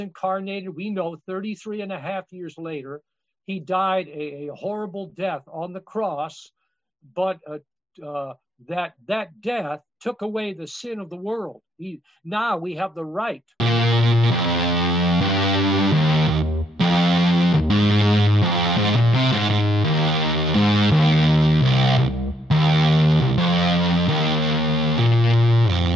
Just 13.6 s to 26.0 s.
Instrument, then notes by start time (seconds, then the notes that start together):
distorted electric guitar
13.60 A#2
14.32 F2
15.21 G2
15.92 D#2
16.28 D#2
16.81 F2
17.54 D#2
17.70 G#2
18.42 F2
18.77 G#2
18.95 A#2
19.13 C3
19.32 G#2
19.49 G#2
19.84 D#2
20.55 G#2
20.91 D#2
21.62 C2
21.98 C2
22.51 D#2
23.21 C2
23.38 F2
24.09 D#2
24.99 A#2
25.70 F2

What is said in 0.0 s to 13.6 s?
incarnated, we know 33 and a half years later, he died a, a horrible death on the cross, but uh, uh, that that death took away the sin of the world. He, now we have the right